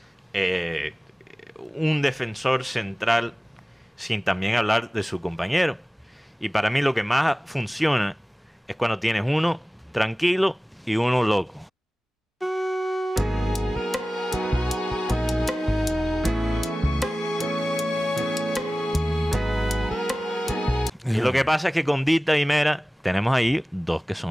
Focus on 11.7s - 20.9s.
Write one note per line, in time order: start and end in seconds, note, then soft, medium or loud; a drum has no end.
12.41 13.20 F#4 medium
13.16 13.68 G#1 medium
13.16 13.99 F#3 medium
13.16 13.99 A#3 medium
13.16 14.00 B3 medium
13.16 14.00 D#4 medium
13.16 16.22 G#4 medium
13.16 13.78 G#4 medium
13.16 14.01 G#4 medium
13.16 16.22 F#5 medium
13.16 16.22 G#5 medium
13.16 16.22 A#5 medium
13.16 closed hi-hat medium
13.55 closed hi-hat medium
13.75 14.35 A#4 medium
13.75 muted fingered electric bass stroke soft
13.94 cross-stick loud
13.94 closed hi-hat medium
14.31 14.87 F#3 medium
14.31 14.88 B3 medium
14.31 14.88 D#4 medium
14.31 14.53 F#4 medium
14.31 14.34 A#4 medium
14.31 14.40 A#4 medium
14.31 muted fingered electric bass stroke soft
14.31 closed hi-hat medium
14.42 14.92 B4 medium
14.52 14.69 B1 medium
14.52 15.13 F#4 medium
14.71 closed hi-hat medium
14.91 muted fingered electric bass stroke soft
15.08 15.44 A#1 medium
15.08 15.91 F#3 medium
15.08 15.92 A#3 medium
15.08 15.92 B3 medium
15.08 15.93 D#4 medium
15.08 16.28 D#4 medium
15.08 15.93 G#4 medium
15.08 closed hi-hat soft
15.29 closed hi-hat medium
15.48 cross-stick loud
15.48 closed hi-hat medium
15.67 15.86 G#1 medium
15.86 16.20 E1 medium
15.86 closed hi-hat medium
16.24 16.59 A1 loud
16.24 17.07 E3 medium
16.24 17.07 A3 medium
16.24 19.29 A3 medium
16.24 17.08 B3 medium
16.24 17.08 C#4 medium
16.24 16.76 E4 medium
16.24 17.08 G#4 loud
16.24 19.30 E5 medium
16.24 19.30 G#5 medium
16.24 19.29 C#6 medium
16.24 closed hi-hat medium
16.63 closed hi-hat medium
16.83 17.00 C#2 medium
17.02 17.43 G#4 medium
17.02 cross-stick loud
17.02 closed hi-hat medium
17.39 17.95 E3 medium
17.39 17.95 A3 medium
17.39 17.96 B3 medium
17.39 17.96 C#4 medium
17.39 17.97 G#4 medium
17.39 18.58 C#5 loud
17.39 closed hi-hat medium
17.79 closed hi-hat medium
18.16 18.99 E3 medium
18.16 18.99 A3 medium
18.16 19.00 B3 medium
18.16 19.00 C#4 medium
18.16 19.01 G#4 medium
18.16 closed hi-hat soft
18.37 closed hi-hat medium
18.55 19.35 G#4 medium
18.55 cross-stick loud
18.55 closed hi-hat medium
18.94 19.28 D#2 medium
18.94 closed hi-hat medium
19.31 19.83 G#1 medium
19.31 20.14 F#3 medium
19.31 20.15 G#3 medium
19.31 20.15 B3 medium
19.31 20.16 D#4 medium
19.31 20.90 G#4 medium
19.31 20.16 G#4 loud
19.31 19.90 B4 medium
19.31 20.90 F#5 medium
19.31 20.90 G#5 medium
19.31 20.90 A#5 medium
19.31 closed hi-hat medium
19.71 closed hi-hat medium
19.90 20.51 A#4 medium
19.90 muted fingered electric bass stroke soft
20.09 cross-stick loud
20.09 closed hi-hat medium
20.47 20.90 F#3 medium
20.47 20.90 A#3 medium
20.47 20.90 B3 medium
20.47 20.90 D#4 medium
20.47 20.87 G#4 medium
20.47 20.90 G#4 medium
20.47 muted fingered electric bass stroke soft
20.47 closed hi-hat medium
20.67 20.84 B1 medium
20.87 closed hi-hat medium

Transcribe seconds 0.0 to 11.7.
eh, un defensor central sin también hablar de su compañero. Y para mí lo que más funciona es cuando tienes uno tranquilo y uno loco.